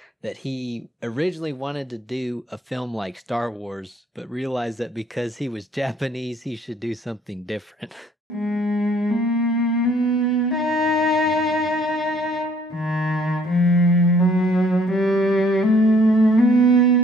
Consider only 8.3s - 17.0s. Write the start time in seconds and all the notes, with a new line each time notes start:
8.34 G#3
9.10 A#3
9.85 B3
10.58 D#4
12.74 D#3
13.49 F3
14.19 F#3
14.92 G3
15.63 A3
16.39 B3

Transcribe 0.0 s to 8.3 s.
that he originally wanted to do a film like Star Wars, but realized that because he was Japanese, he should do something different.